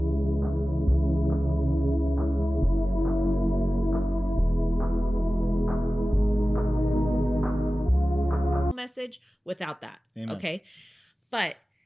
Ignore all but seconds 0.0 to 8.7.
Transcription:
0.00 0.85 C#2 medium
0.00 4.34 C#3 medium
0.00 2.59 E3 medium
0.00 2.58 G#3 medium
0.00 6.09 E4 medium
0.43 clap loud
0.87 2.60 C#2 medium
1.31 clap loud
2.19 clap loud
2.62 4.35 F#1 medium
2.62 4.36 F#3 medium
2.62 4.36 A#3 medium
3.06 clap loud
3.94 clap loud
4.38 6.11 E1 medium
4.38 6.11 B2 medium
4.38 6.11 E3 medium
4.38 7.85 G#3 medium
4.81 clap loud
5.69 clap loud
6.13 7.86 G#1 medium
6.13 7.86 B2 medium
6.13 7.86 D#3 medium
6.13 7.86 D#4 medium
6.57 clap loud
7.44 clap loud
7.88 8.71 C#2 medium
7.88 8.71 C#3 medium
7.88 8.71 F3 medium
7.88 8.71 G#3 medium
7.88 8.71 F4 medium
8.32 clap loud
8.54 clap medium

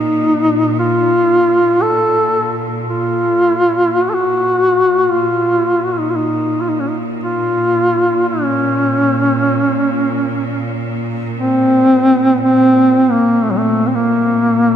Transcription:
0.00 5.13 A#2 soft
0.00 0.75 D#4 medium
0.79 1.83 F4 loud
1.82 2.64 A4 loud
2.90 4.03 F4 medium
4.01 4.11 F#4 medium
4.09 4.16 A4 medium
4.14 5.12 F#4 medium
5.10 5.85 F4 medium
5.14 14.76 A#2 soft
5.84 5.93 F#4 medium
5.92 6.01 F4 medium
6.00 6.12 D#4 medium
6.10 6.17 F4 medium
6.16 6.62 D#4 medium
6.61 6.71 F4 medium
6.69 6.81 D#4 medium
6.80 6.90 C#4 medium
6.89 6.98 D#4 medium
7.24 8.25 F4 medium
8.29 10.83 C#4 medium
11.40 12.38 C4 loud
12.41 13.12 C4 loud
13.11 13.45 A#3 medium
13.43 13.52 A3 medium
13.51 13.59 F#3 medium
13.58 13.88 A3 medium
13.87 13.96 C4 medium
13.94 14.76 A#3 medium

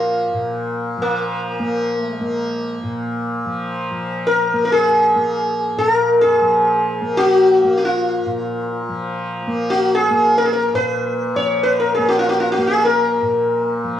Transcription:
0.00 0.33 A#2 medium
0.00 0.97 F3 medium
0.00 1.59 A#3 medium
0.00 1.07 F4 medium
0.33 2.83 A#2 medium
0.97 3.45 F3 medium
1.02 1.94 A#3 medium
1.59 2.21 A#3 medium
1.94 2.19 A3 medium
2.19 2.79 G#3 medium
2.19 4.53 A#3 medium
2.83 5.76 A#2 medium
3.45 3.91 F3 medium
3.91 6.41 F3 soft
4.27 4.64 A#4 medium
4.53 5.15 A#3 medium
4.65 4.72 A#4 medium
4.72 5.75 G#4 medium
5.15 7.01 A#3 medium
5.77 8.25 A#2 medium
5.77 5.94 A4 medium
5.94 6.21 A#4 medium
6.21 7.20 G#4 medium
6.41 8.88 F3 medium
7.01 7.64 A#3 medium
7.17 7.76 F#4 medium
7.64 9.47 A#3 medium
7.78 7.84 F#4 soft
7.85 8.79 F4 medium
8.26 10.73 A#2 medium
8.89 11.34 F3 medium
9.47 10.10 A#3 medium
9.70 9.95 F#4 medium
9.95 10.36 G#4 medium
10.10 11.98 A#3 medium
10.38 10.45 A#4 medium
10.45 10.52 G#4 medium
10.53 10.74 A#4 medium
10.73 13.21 A#2 medium
10.73 11.38 B4 medium
11.35 13.83 F3 medium
11.35 11.62 C#5 medium
11.63 11.79 B4 medium
11.80 11.93 A#4 medium
11.95 12.58 A#3 medium
11.95 12.06 G#4 medium
12.08 12.17 F#4 medium
12.19 12.29 F4 medium
12.29 12.39 F#4 medium
12.40 12.51 F4 medium
12.52 12.66 F#4 medium
12.58 13.99 A#3 medium
12.67 12.84 G#4 medium
12.85 13.99 A#4 medium
13.22 13.99 A#2 medium
13.84 13.99 F3 medium

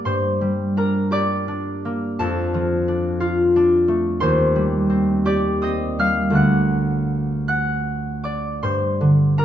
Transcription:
0.00 0.40 G3 soft
0.00 1.84 A#3 soft
0.00 1.10 G4 soft
0.00 0.77 A#4 soft
0.00 1.11 D5 soft
0.00 1.10 D6 medium
0.05 2.21 G2 soft
0.05 2.22 C5 soft
0.05 1.26 C6 medium
0.41 2.21 G3 soft
0.77 1.47 D4 soft
0.77 2.22 A#4 soft
0.77 2.21 A#5 medium
1.11 2.21 G4 soft
1.11 4.23 D5 medium
1.11 4.22 D6 medium
1.48 2.87 D4 soft
1.85 2.22 A#3 soft
2.19 4.23 F2 soft
2.19 4.24 A4 soft
2.19 4.23 A5 medium
2.54 4.23 F3 soft
2.88 3.55 D4 soft
3.20 4.23 F4 medium
3.56 4.24 D4 medium
3.88 4.23 A3 medium
4.20 6.38 D#2 medium
4.20 6.39 C5 medium
4.20 6.38 C6 medium
4.56 5.98 G3 soft
4.90 5.61 C4 soft
5.25 6.38 G4 soft
5.25 8.24 D5 medium
5.25 5.87 D6 medium
5.62 6.38 C4 soft
5.62 6.39 D#5 soft
5.62 6.38 D#6 medium
5.99 6.38 G3 soft
5.99 6.39 F5 medium
5.99 6.61 F6 medium
6.30 8.63 D2 soft
6.30 8.63 D3 soft
6.30 8.64 A3 soft
6.30 9.37 D4 soft
6.35 7.48 F#5 soft
6.35 7.47 F#6 medium
7.48 8.66 F#5 soft
7.48 8.66 F#6 medium
8.24 9.44 D5 soft
8.24 9.44 D6 medium
8.63 9.44 G2 soft
8.63 9.44 C5 soft
8.63 9.44 C6 medium
9.01 9.44 D3 soft
9.38 9.44 D4 soft
9.38 9.44 A#4 soft
9.38 9.44 A#5 medium

